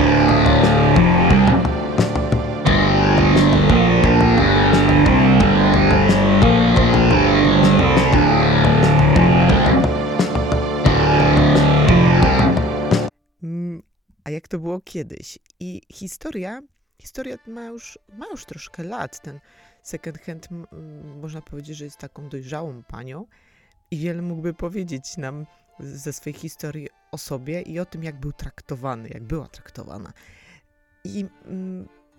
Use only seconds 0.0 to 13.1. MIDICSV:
0, 0, Header, 1, 6, 480
1, 0, Start_track
1, 0, Key_signature, -1, "minor"
1, 0, Tempo, 682594
1, 1878, Time_signature, 4, 2, 24, 8
1, 9212, End_track
2, 0, Start_track
2, 0, Title_t, "String section"
2, 0, Program_c, 0, 48
2, 0, Note_on_c, 0, 57, 65
2, 0, Note_on_c, 0, 62, 58
2, 0, Note_on_c, 0, 65, 65
2, 0, Note_on_c, 0, 67, 66
2, 0, Note_on_c, 0, 74, 74
2, 1846, Note_off_c, 0, 74, 0
2, 1848, Note_off_c, 0, 57, 0
2, 1848, Note_off_c, 0, 65, 0
2, 1862, Note_off_c, 0, 67, 0
2, 1865, Note_on_c, 0, 70, 76
2, 1867, Note_on_c, 0, 58, 64
2, 1870, Note_on_c, 0, 69, 59
2, 1874, Note_on_c, 0, 67, 63
2, 3773, Note_off_c, 0, 70, 0
2, 3797, Note_on_c, 0, 72, 76
2, 5684, Note_off_c, 0, 58, 0
2, 5688, Note_off_c, 0, 67, 0
2, 5697, Note_off_c, 0, 72, 0
2, 5713, Note_on_c, 0, 57, 66
2, 5713, Note_on_c, 0, 65, 65
2, 5713, Note_on_c, 0, 74, 74
2, 7604, Note_off_c, 0, 69, 0
2, 7648, Note_on_c, 0, 67, 62
2, 9212, Note_off_c, 0, 57, 0
2, 9212, Note_off_c, 0, 62, 0
2, 9212, Note_off_c, 0, 65, 0
2, 9212, Note_off_c, 0, 67, 0
2, 9212, Note_off_c, 0, 74, 0
2, 9212, End_track
3, 0, Start_track
3, 0, Title_t, "Distorted electric guitar"
3, 0, Program_c, 1, 30
3, 0, Note_on_c, 1, 38, 74
3, 0, Note_on_c, 1, 45, 88
3, 0, Note_on_c, 1, 50, 84
3, 670, Note_off_c, 1, 38, 0
3, 672, Note_off_c, 1, 45, 0
3, 673, Note_off_c, 1, 50, 0
3, 673, Note_on_c, 1, 41, 94
3, 677, Note_on_c, 1, 48, 91
3, 678, Note_on_c, 1, 53, 93
3, 902, Note_off_c, 1, 48, 0
3, 907, Note_off_c, 1, 41, 0
3, 910, Note_off_c, 1, 53, 0
3, 910, Note_on_c, 1, 48, 83
3, 917, Note_on_c, 1, 55, 92
3, 1026, Note_off_c, 1, 48, 0
3, 1030, Note_off_c, 1, 55, 0
3, 1868, Note_on_c, 1, 43, 80
3, 1872, Note_on_c, 1, 50, 87
3, 1874, Note_on_c, 1, 55, 93
3, 2586, Note_off_c, 1, 43, 0
3, 2588, Note_off_c, 1, 50, 0
3, 2589, Note_off_c, 1, 55, 0
3, 2597, Note_on_c, 1, 46, 89
3, 2604, Note_on_c, 1, 53, 90
3, 2606, Note_on_c, 1, 58, 87
3, 2831, Note_off_c, 1, 46, 0
3, 2834, Note_off_c, 1, 53, 0
3, 2835, Note_off_c, 1, 58, 0
3, 2843, Note_on_c, 1, 46, 83
3, 2845, Note_on_c, 1, 53, 94
3, 2848, Note_on_c, 1, 58, 96
3, 3074, Note_off_c, 1, 46, 0
3, 3075, Note_off_c, 1, 53, 0
3, 3076, Note_off_c, 1, 58, 0
3, 3082, Note_on_c, 1, 43, 90
3, 3083, Note_on_c, 1, 50, 94
3, 3090, Note_on_c, 1, 55, 97
3, 3553, Note_off_c, 1, 43, 0
3, 3553, Note_off_c, 1, 55, 0
3, 3554, Note_off_c, 1, 50, 0
3, 3562, Note_on_c, 1, 55, 100
3, 3563, Note_on_c, 1, 48, 90
3, 3569, Note_on_c, 1, 60, 95
3, 3793, Note_off_c, 1, 55, 0
3, 3794, Note_off_c, 1, 48, 0
3, 3797, Note_off_c, 1, 60, 0
3, 3800, Note_on_c, 1, 43, 88
3, 3805, Note_on_c, 1, 50, 90
3, 3806, Note_on_c, 1, 55, 88
3, 4512, Note_off_c, 1, 43, 0
3, 4515, Note_off_c, 1, 50, 0
3, 4515, Note_off_c, 1, 55, 0
3, 4517, Note_on_c, 1, 46, 82
3, 4522, Note_on_c, 1, 58, 94
3, 4523, Note_on_c, 1, 53, 96
3, 4750, Note_off_c, 1, 46, 0
3, 4753, Note_off_c, 1, 53, 0
3, 4753, Note_off_c, 1, 58, 0
3, 4763, Note_on_c, 1, 46, 80
3, 4768, Note_on_c, 1, 53, 78
3, 4772, Note_on_c, 1, 58, 93
3, 4993, Note_off_c, 1, 46, 0
3, 4996, Note_off_c, 1, 53, 0
3, 4998, Note_off_c, 1, 58, 0
3, 5002, Note_on_c, 1, 43, 88
3, 5005, Note_on_c, 1, 50, 87
3, 5008, Note_on_c, 1, 55, 93
3, 5473, Note_off_c, 1, 43, 0
3, 5474, Note_off_c, 1, 50, 0
3, 5476, Note_off_c, 1, 55, 0
3, 5487, Note_on_c, 1, 48, 75
3, 5489, Note_on_c, 1, 55, 88
3, 5492, Note_on_c, 1, 60, 94
3, 5715, Note_off_c, 1, 48, 0
3, 5716, Note_off_c, 1, 55, 0
3, 5718, Note_off_c, 1, 60, 0
3, 5720, Note_on_c, 1, 38, 74
3, 5724, Note_on_c, 1, 45, 84
3, 5730, Note_on_c, 1, 50, 88
3, 6431, Note_off_c, 1, 38, 0
3, 6433, Note_off_c, 1, 45, 0
3, 6436, Note_off_c, 1, 50, 0
3, 6436, Note_on_c, 1, 41, 83
3, 6444, Note_on_c, 1, 48, 89
3, 6447, Note_on_c, 1, 53, 94
3, 6669, Note_off_c, 1, 41, 0
3, 6669, Note_off_c, 1, 48, 0
3, 6675, Note_off_c, 1, 53, 0
3, 6678, Note_on_c, 1, 48, 89
3, 6683, Note_on_c, 1, 55, 100
3, 6790, Note_off_c, 1, 48, 0
3, 6793, Note_off_c, 1, 55, 0
3, 7628, Note_on_c, 1, 38, 80
3, 7631, Note_on_c, 1, 45, 81
3, 7637, Note_on_c, 1, 50, 85
3, 8344, Note_off_c, 1, 38, 0
3, 8346, Note_off_c, 1, 45, 0
3, 8349, Note_off_c, 1, 50, 0
3, 8352, Note_on_c, 1, 41, 85
3, 8359, Note_on_c, 1, 48, 95
3, 8364, Note_on_c, 1, 53, 93
3, 8580, Note_off_c, 1, 48, 0
3, 8586, Note_off_c, 1, 41, 0
3, 8589, Note_on_c, 1, 48, 80
3, 8592, Note_off_c, 1, 53, 0
3, 8594, Note_on_c, 1, 55, 93
3, 8705, Note_off_c, 1, 48, 0
3, 8707, Note_off_c, 1, 55, 0
3, 9212, End_track
4, 0, Start_track
4, 0, Title_t, "Harmonium"
4, 0, Program_c, 2, 20
4, 0, Note_on_c, 2, 38, 64
4, 5725, Note_off_c, 2, 38, 0
4, 5735, Note_on_c, 2, 38, 72
4, 9212, Note_off_c, 2, 38, 0
4, 9212, End_track
5, 0, Start_track
5, 0, Title_t, "Fingered electric bass"
5, 0, Program_c, 3, 33
5, 0, Note_on_c, 3, 26, 89
5, 650, Note_off_c, 3, 26, 0
5, 678, Note_on_c, 3, 29, 88
5, 900, Note_off_c, 3, 29, 0
5, 916, Note_on_c, 3, 36, 90
5, 1028, Note_off_c, 3, 36, 0
5, 1880, Note_on_c, 3, 31, 84
5, 2571, Note_off_c, 3, 31, 0
5, 2599, Note_on_c, 3, 34, 88
5, 2822, Note_off_c, 3, 34, 0
5, 2839, Note_on_c, 3, 34, 92
5, 3062, Note_off_c, 3, 34, 0
5, 3078, Note_on_c, 3, 31, 92
5, 3530, Note_off_c, 3, 31, 0
5, 3560, Note_on_c, 3, 36, 86
5, 3783, Note_off_c, 3, 36, 0
5, 3802, Note_on_c, 3, 31, 85
5, 4492, Note_off_c, 3, 31, 0
5, 4519, Note_on_c, 3, 34, 89
5, 4742, Note_off_c, 3, 34, 0
5, 4761, Note_on_c, 3, 34, 93
5, 4983, Note_off_c, 3, 34, 0
5, 4994, Note_on_c, 3, 31, 92
5, 5448, Note_off_c, 3, 31, 0
5, 5476, Note_on_c, 3, 36, 84
5, 5700, Note_off_c, 3, 36, 0
5, 5721, Note_on_c, 3, 26, 87
5, 6410, Note_off_c, 3, 26, 0
5, 6443, Note_on_c, 3, 29, 88
5, 6663, Note_off_c, 3, 29, 0
5, 6682, Note_on_c, 3, 36, 87
5, 6791, Note_off_c, 3, 36, 0
5, 7639, Note_on_c, 3, 26, 87
5, 8329, Note_off_c, 3, 26, 0
5, 8358, Note_on_c, 3, 29, 86
5, 8580, Note_off_c, 3, 29, 0
5, 8599, Note_on_c, 3, 36, 93
5, 8708, Note_off_c, 3, 36, 0
5, 9212, End_track
6, 0, Start_track
6, 0, Title_t, "Drums"
6, 204, Note_on_c, 9, 43, 70
6, 274, Note_off_c, 9, 43, 0
6, 324, Note_on_c, 9, 43, 82
6, 394, Note_off_c, 9, 43, 0
6, 446, Note_on_c, 9, 38, 72
6, 516, Note_off_c, 9, 38, 0
6, 677, Note_on_c, 9, 36, 94
6, 677, Note_on_c, 9, 43, 77
6, 677, Note_on_c, 9, 47, 70
6, 747, Note_off_c, 9, 43, 0
6, 747, Note_off_c, 9, 47, 0
6, 748, Note_off_c, 9, 36, 0
6, 918, Note_on_c, 9, 36, 99
6, 918, Note_on_c, 9, 43, 82
6, 988, Note_off_c, 9, 36, 0
6, 988, Note_off_c, 9, 43, 0
6, 1037, Note_on_c, 9, 43, 80
6, 1037, Note_on_c, 9, 47, 74
6, 1107, Note_off_c, 9, 43, 0
6, 1107, Note_off_c, 9, 47, 0
6, 1160, Note_on_c, 9, 43, 80
6, 1230, Note_off_c, 9, 43, 0
6, 1394, Note_on_c, 9, 47, 71
6, 1401, Note_on_c, 9, 38, 69
6, 1465, Note_off_c, 9, 47, 0
6, 1472, Note_off_c, 9, 38, 0
6, 1516, Note_on_c, 9, 43, 78
6, 1586, Note_off_c, 9, 43, 0
6, 1633, Note_on_c, 9, 43, 77
6, 1633, Note_on_c, 9, 47, 73
6, 1704, Note_off_c, 9, 43, 0
6, 1704, Note_off_c, 9, 47, 0
6, 1873, Note_on_c, 9, 43, 79
6, 1877, Note_on_c, 9, 36, 101
6, 1944, Note_off_c, 9, 43, 0
6, 1947, Note_off_c, 9, 36, 0
6, 2235, Note_on_c, 9, 43, 78
6, 2306, Note_off_c, 9, 43, 0
6, 2364, Note_on_c, 9, 38, 68
6, 2434, Note_off_c, 9, 38, 0
6, 2482, Note_on_c, 9, 43, 80
6, 2552, Note_off_c, 9, 43, 0
6, 2599, Note_on_c, 9, 43, 81
6, 2600, Note_on_c, 9, 36, 92
6, 2669, Note_off_c, 9, 43, 0
6, 2670, Note_off_c, 9, 36, 0
6, 2839, Note_on_c, 9, 36, 98
6, 2839, Note_on_c, 9, 43, 79
6, 2909, Note_off_c, 9, 36, 0
6, 2909, Note_off_c, 9, 43, 0
6, 2958, Note_on_c, 9, 43, 77
6, 3028, Note_off_c, 9, 43, 0
6, 3079, Note_on_c, 9, 43, 79
6, 3149, Note_off_c, 9, 43, 0
6, 3328, Note_on_c, 9, 38, 75
6, 3398, Note_off_c, 9, 38, 0
6, 3439, Note_on_c, 9, 43, 80
6, 3509, Note_off_c, 9, 43, 0
6, 3558, Note_on_c, 9, 43, 79
6, 3560, Note_on_c, 9, 36, 96
6, 3629, Note_off_c, 9, 43, 0
6, 3630, Note_off_c, 9, 36, 0
6, 3798, Note_on_c, 9, 43, 82
6, 3801, Note_on_c, 9, 36, 101
6, 3869, Note_off_c, 9, 43, 0
6, 3872, Note_off_c, 9, 36, 0
6, 4035, Note_on_c, 9, 43, 71
6, 4105, Note_off_c, 9, 43, 0
6, 4153, Note_on_c, 9, 43, 78
6, 4224, Note_off_c, 9, 43, 0
6, 4284, Note_on_c, 9, 38, 75
6, 4354, Note_off_c, 9, 38, 0
6, 4514, Note_on_c, 9, 43, 75
6, 4514, Note_on_c, 9, 47, 77
6, 4520, Note_on_c, 9, 36, 94
6, 4584, Note_off_c, 9, 43, 0
6, 4584, Note_off_c, 9, 47, 0
6, 4590, Note_off_c, 9, 36, 0
6, 4756, Note_on_c, 9, 43, 78
6, 4762, Note_on_c, 9, 36, 95
6, 4826, Note_off_c, 9, 43, 0
6, 4832, Note_off_c, 9, 36, 0
6, 4880, Note_on_c, 9, 43, 83
6, 4880, Note_on_c, 9, 47, 73
6, 4950, Note_off_c, 9, 43, 0
6, 4950, Note_off_c, 9, 47, 0
6, 4998, Note_on_c, 9, 43, 82
6, 5068, Note_off_c, 9, 43, 0
6, 5238, Note_on_c, 9, 48, 54
6, 5309, Note_off_c, 9, 48, 0
6, 5367, Note_on_c, 9, 38, 63
6, 5437, Note_off_c, 9, 38, 0
6, 5479, Note_on_c, 9, 45, 78
6, 5549, Note_off_c, 9, 45, 0
6, 5603, Note_on_c, 9, 38, 81
6, 5673, Note_off_c, 9, 38, 0
6, 5714, Note_on_c, 9, 43, 74
6, 5720, Note_on_c, 9, 36, 93
6, 5784, Note_off_c, 9, 43, 0
6, 5790, Note_off_c, 9, 36, 0
6, 6080, Note_on_c, 9, 43, 83
6, 6150, Note_off_c, 9, 43, 0
6, 6208, Note_on_c, 9, 38, 72
6, 6278, Note_off_c, 9, 38, 0
6, 6323, Note_on_c, 9, 43, 80
6, 6393, Note_off_c, 9, 43, 0
6, 6442, Note_on_c, 9, 36, 98
6, 6442, Note_on_c, 9, 43, 82
6, 6512, Note_off_c, 9, 36, 0
6, 6513, Note_off_c, 9, 43, 0
6, 6676, Note_on_c, 9, 43, 82
6, 6680, Note_on_c, 9, 36, 93
6, 6747, Note_off_c, 9, 43, 0
6, 6750, Note_off_c, 9, 36, 0
6, 6795, Note_on_c, 9, 43, 84
6, 6865, Note_off_c, 9, 43, 0
6, 6919, Note_on_c, 9, 43, 81
6, 6990, Note_off_c, 9, 43, 0
6, 7168, Note_on_c, 9, 38, 70
6, 7239, Note_off_c, 9, 38, 0
6, 7281, Note_on_c, 9, 43, 75
6, 7351, Note_off_c, 9, 43, 0
6, 7397, Note_on_c, 9, 43, 80
6, 7467, Note_off_c, 9, 43, 0
6, 7637, Note_on_c, 9, 43, 83
6, 7638, Note_on_c, 9, 36, 100
6, 7708, Note_off_c, 9, 43, 0
6, 7709, Note_off_c, 9, 36, 0
6, 7876, Note_on_c, 9, 43, 72
6, 7947, Note_off_c, 9, 43, 0
6, 7997, Note_on_c, 9, 43, 80
6, 8067, Note_off_c, 9, 43, 0
6, 8125, Note_on_c, 9, 38, 78
6, 8195, Note_off_c, 9, 38, 0
6, 8357, Note_on_c, 9, 36, 98
6, 8359, Note_on_c, 9, 43, 85
6, 8359, Note_on_c, 9, 47, 79
6, 8428, Note_off_c, 9, 36, 0
6, 8429, Note_off_c, 9, 43, 0
6, 8429, Note_off_c, 9, 47, 0
6, 8597, Note_on_c, 9, 36, 101
6, 8597, Note_on_c, 9, 43, 81
6, 8668, Note_off_c, 9, 36, 0
6, 8668, Note_off_c, 9, 43, 0
6, 8714, Note_on_c, 9, 43, 86
6, 8714, Note_on_c, 9, 47, 77
6, 8785, Note_off_c, 9, 43, 0
6, 8785, Note_off_c, 9, 47, 0
6, 8839, Note_on_c, 9, 43, 79
6, 8909, Note_off_c, 9, 43, 0
6, 9080, Note_on_c, 9, 47, 68
6, 9087, Note_on_c, 9, 38, 78
6, 9151, Note_off_c, 9, 47, 0
6, 9158, Note_off_c, 9, 38, 0
6, 9212, End_track
0, 0, End_of_file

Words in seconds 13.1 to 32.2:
mm, a jak to było kiedyś. I historia, historia ma już, ma już troszkę lat. Ten second hand, można powiedzieć, że jest taką dojrzałą panią i wiele mógłby powiedzieć nam ze swojej historii o sobie i o tym, jak był traktowany, jak była traktowana. I mm,